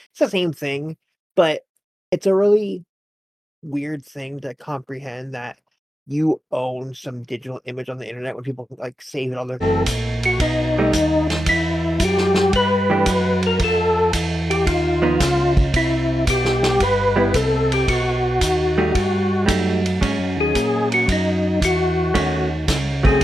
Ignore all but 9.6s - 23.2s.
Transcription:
Already playing: F#1 E3 A3 C4 A4
9.86 A#1, kick, hi-hat pedal, ride
10.23 F#4, ride
10.40 B1 D#4, kick, ride
10.78 G3 A3 D#4
10.93 D#2, kick, hi-hat pedal, ride
11.30 snare, ride
11.46 E2 E4, kick, ride
12.00 F#2, kick, hi-hat pedal, ride
12.05 G4
12.17 snare
12.35 snare
12.53 G2 B4, kick, ride
12.90 E3 A3 D4 G4
13.06 F#2, kick, hi-hat pedal, ride
13.42 ride
13.47 A#4
13.59 F2, kick, ride
13.64 A4
14.13 E2, kick, hi-hat pedal, ride
14.50 G4, ride
14.66 D#2 F4, kick, ride
15.02 F3 B3 D#4
15.20 C#2, kick, snare, hi-hat pedal, ride
15.57 kick, ride
15.74 C2 E4, kick, ride
16.27 B1 G4, kick, hi-hat pedal, ride
16.45 snare
16.63 snare, ride
16.80 G1 B4, kick, ride
17.16 G3 B3 E4
17.34 C2 A4, kick, hi-hat pedal, ride
17.72 G4, ride
17.88 B1 F#4, kick, ride
18.41 D#2, kick, hi-hat pedal, ride
18.78 G3 A3 D#4
18.94 G2, kick, ride
19.46 F#2 G3 A3 D#4, kick, hi-hat pedal, ride
19.86 ride
20.01 G#2 F#3 C#4, kick, ride
20.18 F#2
20.37 D#2 G#4
20.55 A#2, kick, hi-hat pedal, ride
20.92 F#4, ride
21.08 F#2, kick, ride
21.12 D#4
21.61 E2 F#4, kick, hi-hat pedal, ride
22.14 D#2 D#3 A3 C#4 F#4, kick, ride
22.68 C#2, kick, snare, hi-hat pedal, ride
23.03 F#3 A3 C4 G#4, kick, ride
23.21 D#2, ride

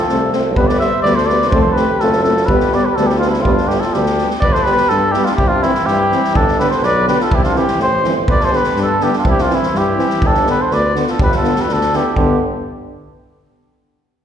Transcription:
Already playing: A4
0.00 F4
0.08 C2 A3 C4, snare
0.32 A3 C4, snare
0.56 G1 G3 B3 G4 B4, kick
0.67 B4 D5, snare
0.79 G3 B3 C5 E5, snare
1.02 D2 G3 B3 D5, snare
1.07 B4
1.15 A4 C5, snare
1.26 G3 B3 B4 D5, snare
1.42 snare
1.50 F1 A3 C4 A4 C5, kick
1.61 C5
1.65 A4
1.73 C4 B4, snare
1.77 A3 G4
2.00 F#1 A3 C4 F4 A4, snare
2.12 snare
2.23 A3 C4 F4 A4, snare
2.37 snare
2.46 G1 G3 B3 B4, kick
2.51 G4
2.60 snare
2.72 G3 B3 B4 D5, snare
2.85 G4 B4
2.96 D2 G3 B3 D4 A4, snare
3.07 G4, snare
3.12 E4
3.19 G3 B3 F4, snare
3.26 D4
3.30 E4, snare
3.38 C4 F4
3.45 G1 G3 B3, kick
3.50 D4
3.58 snare
3.68 G3 B3 G4, snare
3.74 E4
3.80 A4, snare
3.86 F4
3.93 D2 G3 B3 G4, snare
3.98 D4
4.06 snare
4.18 G3 B3, snare
4.31 snare
4.40 G1 B4 D5, kick
4.52 A4 C5, snare
4.63 G4 B4, snare
4.67 G3 B3
4.77 snare
4.89 G2 D4 A4, snare
5.12 G3 B3 E4 G4, snare
5.25 D4 F4, snare
5.35 E4 G4, kick
5.40 C2
5.48 D4 F4
5.62 E3 C4 E4, snare
5.75 snare
5.86 G2 E4 G4, snare
6.12 E3 C4, snare
6.24 snare
6.35 G1 D4 A4, kick
6.48 snare
6.59 D3 B3 G4 B4, snare
6.70 A4 C5, snare
6.82 B1 B4 D5, snare
7.06 D3 B3 G4 B4, snare
7.20 F4 A4, snare
7.31 C2 E4 G4, kick
7.43 D4 F4, snare
7.55 E3 C4 E4 G4, snare
7.68 snare
7.79 A1 G4 C5, snare
8.03 G1 E3 C4, snare
8.28 G1 B4 D5, kick
8.40 A4, snare
8.45 C5
8.51 D3 B3 G4, snare
8.56 B4
8.64 snare
8.76 G2 D4, snare
8.82 A4
9.00 D3 B3 E4 G4, snare
9.13 D4, snare
9.18 F4
9.25 C2 E4, kick
9.29 G4
9.38 D4 F4, snare
9.49 E3 C4, snare
9.53 C4 E4
9.63 snare
9.74 G2 E4 G4, snare
9.97 E3 C4, snare
10.10 snare
10.22 G1, kick
10.26 D4 A4
10.34 snare
10.44 D3 B3, snare
10.49 G4 B4
10.60 A4 C5
10.71 D2 B4 D5, snare
10.94 D3 B3, snare
11.07 F4 A4, snare
11.19 G1 G4 B4, kick
11.32 F4, snare
11.37 A4
11.42 D3 B3, snare
11.56 G4, snare
11.62 B4
11.68 D2 D4, snare
11.73 A4
11.81 snare
11.92 D3 B3 E4, snare
11.96 G4
12.15 G1 D3 B3 D4 G4, kick

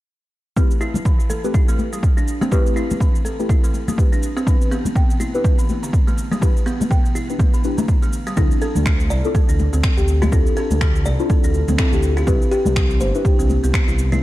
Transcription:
0.56 A3 C4 E4 G4 B4, kick, muted conga, shaker
0.71 shaker
0.81 E4, shaker
0.94 muted conga, high conga, low conga, shaker
1.05 E3, kick, shaker
1.20 shaker
1.30 A4, muted conga, high conga, shaker
1.44 A3 C4 E4 G4 B4, shaker
1.54 E4, kick, high conga, shaker
1.68 A3, shaker
1.78 muted conga, high conga, shaker
1.93 G3, shaker
2.03 kick, shaker
2.17 D4, muted conga, shaker
2.28 shaker
2.41 C4, high conga, low conga, shaker
2.51 A3 C4 E4 G4 B4, kick, muted conga, shaker
2.67 shaker
2.76 E4, shaker
2.91 muted conga, high conga, low conga, shaker
3.00 E3, kick, shaker
3.15 shaker
3.25 A4, muted conga, shaker
3.39 A3 C4 E4 G4 B4, shaker
3.49 E4, kick, high conga, low conga, shaker
3.64 A3, shaker
3.74 muted conga, shaker
3.88 G3, high conga, low conga, shaker
3.98 A3 C4 E4 G4 B4, kick, shaker
4.12 D4, muted conga, shaker
4.23 shaker
4.37 C4, shaker
4.47 E3 B3 D4 E4 G4 B4, kick, muted conga, shaker
4.62 shaker
4.71 B3, shaker
4.85 muted conga, high conga, low conga, shaker
4.96 B2, kick, shaker
5.10 shaker
5.20 E4, muted conga, high conga, shaker
5.34 B3 D4 E4 G4 B4, shaker
5.44 B3, kick, high conga, shaker
5.59 E3, shaker
5.69 muted conga, high conga, shaker
5.83 D3, shaker
5.93 kick, shaker
6.07 A3, muted conga, shaker
6.18 shaker
6.31 G3, high conga, low conga, shaker
6.41 E3 B3 D4 E4 G4 B4, kick, muted conga, shaker
6.57 shaker
6.66 B3, shaker
6.81 muted conga, high conga, low conga, shaker
6.91 B2, kick, shaker
7.06 shaker
7.15 E4, muted conga, high conga, shaker
7.30 B3 D4 E4 G4 B4, shaker
7.39 B3, kick, high conga, low conga, shaker
7.54 E3, shaker
7.64 B3 D4 E4 G4 B4, muted conga, shaker
7.78 D3, high conga, low conga, shaker
7.88 kick, low conga, shaker
8.02 A3, muted conga, shaker
8.13 shaker
8.27 G3, shaker
8.37 D2 C4 D4 E4 F4 A4, kick, muted conga, shaker
8.51 shaker
8.62 A4, shaker
8.75 D2, muted conga, high conga, low conga, shaker
8.86 A3, finger snap, kick, shaker
9.00 shaker
9.10 C2 D5, muted conga, high conga, shaker
9.25 C4 D4 E4 F4 A4, shaker
9.34 A4, kick, high conga, shaker
9.49 D2 D4, shaker
9.59 muted conga, high conga, shaker
9.73 D2 C4, shaker
9.83 finger snap, kick, shaker
9.97 D2 G4, muted conga, shaker
10.08 shaker
10.22 F4, high conga, low conga, shaker
10.32 D2 C4 D4 E4 F4 A4, kick, muted conga, shaker
10.47 shaker
10.57 A4, shaker
10.71 D2, muted conga, high conga, low conga, shaker
10.81 A3, finger snap, kick, shaker
10.96 shaker
11.05 C2 D5, muted conga, shaker
11.19 C4 D4 E4 F4 A4, shaker
11.30 A4, kick, high conga, low conga, shaker
11.44 D2 D4, shaker
11.54 muted conga, shaker
11.68 D2 C4, high conga, low conga, shaker
11.78 C4 D4 E4 F4 A4, finger snap, kick, shaker
11.92 D2 G4, muted conga, shaker
12.03 shaker
12.17 F4, shaker
12.27 C2 C4 D4 E4 G4 B4, kick, muted conga, shaker
12.42 shaker
12.52 G4, shaker
12.65 C2, muted conga, high conga, low conga, shaker
12.76 G3, finger snap, kick, shaker
12.91 shaker
13.01 G1 C5, muted conga, high conga, shaker
13.15 C4 D4 E4 G4 B4, shaker
13.25 G4, kick, high conga, shaker
13.39 C2 C4, shaker
13.48 muted conga, high conga, shaker
13.64 C2 B3, shaker
13.74 finger snap, kick, shaker
13.88 C2 E4, muted conga, shaker
13.99 shaker
14.12 E4, high conga, low conga, shaker

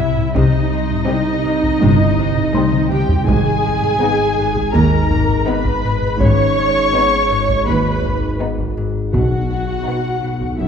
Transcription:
Already playing: C2 G3 C4 E4 E5
0.00 C3
0.17 taiko low-mid
0.35 C2 C3 D#4 D#5, taiko
0.73 C4
0.90 taiko low-mid
1.08 C3 G3 C4
1.45 C3
1.63 taiko
1.82 G1 G2 C3
2.18 C3, taiko
2.36 taiko low-mid
2.54 C3 G3 C4 C6, taiko high
2.72 taiko mid
2.91 C3 G4 G5, taiko mid
3.09 taiko low
3.28 G#1 G#2 G#4 G#5, taiko
3.65 G#3
3.83 taiko low-mid
4.01 G#2 B3 D#4
4.39 G#2
4.55 taiko
4.74 D#2 G#2 A#4 A#5
5.11 G#2, taiko
5.29 taiko low-mid
5.48 G#2 B3 D#4 B4 B5
5.65 taiko
5.84 G#2, taiko low-mid
6.02 taiko low-mid
6.20 G#1 G#2 C#4 C#5 C#6, taiko
6.57 G#3
6.94 G#2 B3 D#4
7.31 G#2
7.49 taiko
7.67 D#2 G#2 B4 B5
8.04 G#2, taiko
8.40 G#2 B3 D#4
8.58 taiko
8.77 G#2
9.13 B1 B2 F#4 F#5, taiko
9.50 B3
9.87 B2 B3 D#4
10.23 B2
10.41 taiko
10.59 F#1 F#2 B2 E3 E5

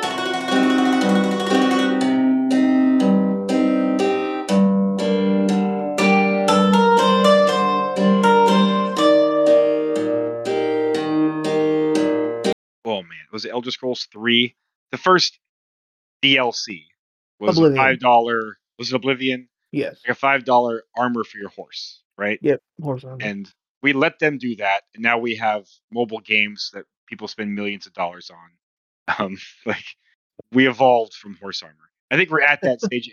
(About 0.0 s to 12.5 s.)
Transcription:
0.02 C3 F#4
0.10 F#4
0.18 F#4
0.26 F#4
0.33 F#4
0.41 F#4
0.48 C4 D#4 F#4
0.52 F#4 G4
0.63 F#4
0.70 F#4
0.78 F#4
0.85 F#4
0.93 F#4
1.01 G2 F#4
1.09 F#4
1.15 F#4
1.24 F#4
1.31 F#4
1.40 F#4
1.46 C4 F#4
1.51 D#4 F#4 G4
1.62 F#4
1.71 F#4
1.79 F#4
2.01 C3
2.51 C4 D#4 G4
3.00 G2
3.49 C4 D#4 G4
3.99 C4 D#4 G4
4.49 G2
4.99 G3 A#3 D4
5.49 D3
5.98 G3 A#3 D4 G4
6.48 G2 A4
6.73 A#4
6.97 G3 A#3 D4 C5
7.24 D5
7.47 D3 C5
7.96 G3 A#3 D4
8.23 A#4
8.46 G3 A#3 D4 C5
8.96 D#3 D5
9.46 A#3 D#4 G4
9.96 A#2
10.45 A#3 D#4 G4
10.94 D#3
11.44 A#3 D#4 G4
11.95 A#2
12.44 A#3 D#4 G4

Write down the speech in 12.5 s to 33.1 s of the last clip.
oh man, it was it Elder Scrolls three? The first DLC was a Oblivion. five dollar. Was it Oblivion? Yes. Like a five dollar armor for your horse, right? Yep. Horse armor. And we let them do that, and now we have mobile games that people spend millions of dollars on. Um, like we evolved from horse armor. I think we're at that stage.